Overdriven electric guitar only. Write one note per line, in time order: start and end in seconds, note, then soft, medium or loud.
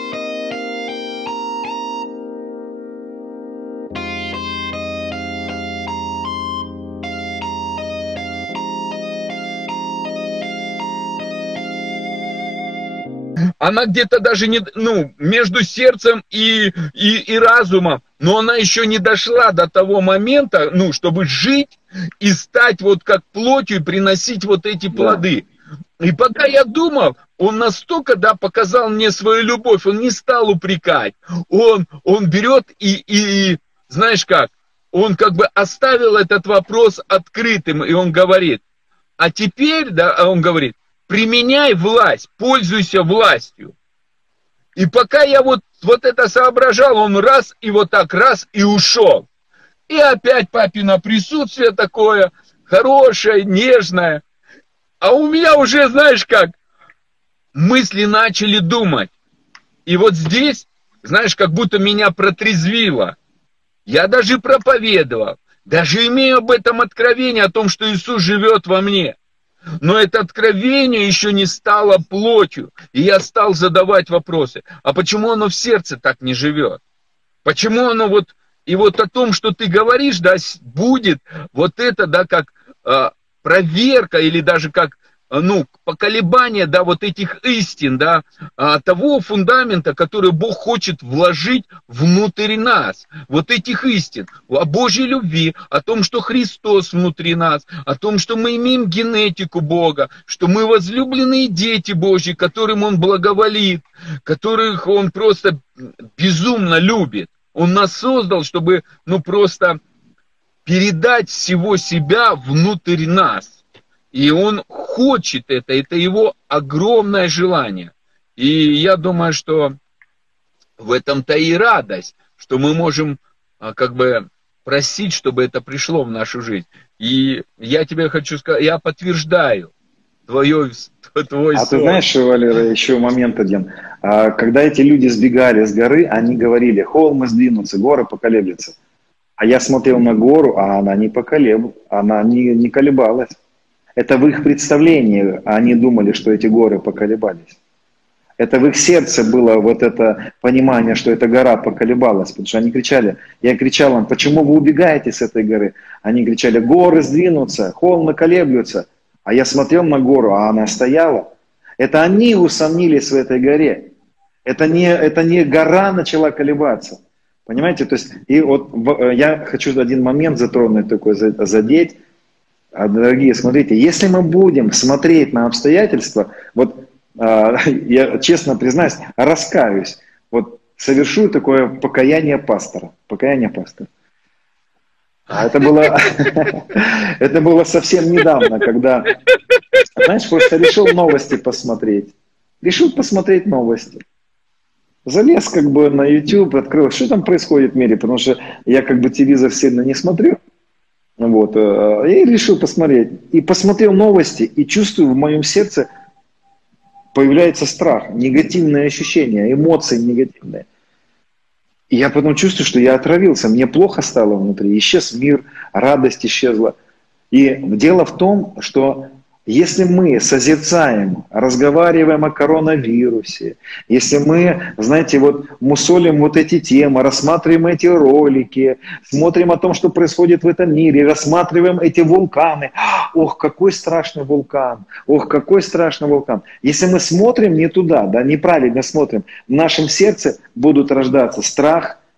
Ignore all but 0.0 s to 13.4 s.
0.13 0.48 D#5 medium
0.52 0.86 F5 medium
0.89 1.24 G5 medium
1.27 1.62 A#5 medium
1.65 2.01 A#5 medium
3.96 4.31 F4 medium
4.34 4.69 C5 medium
4.73 5.08 D#5 medium
5.12 5.46 F5 medium
5.50 5.84 F5 medium
5.88 6.22 A#5 medium
6.25 6.60 C6 medium
7.04 7.37 F5 medium
7.42 7.75 A#5 medium
7.78 8.12 D#5 medium
8.17 8.51 F5 medium
8.55 8.89 A#5 medium
8.92 9.26 D#5 medium
9.30 9.64 F5 medium
9.69 10.03 A#5 medium
10.05 10.40 D#5 medium
10.42 10.78 F5 medium
10.80 11.15 A#5 medium
11.20 11.54 D#5 medium
11.56 13.03 F5 medium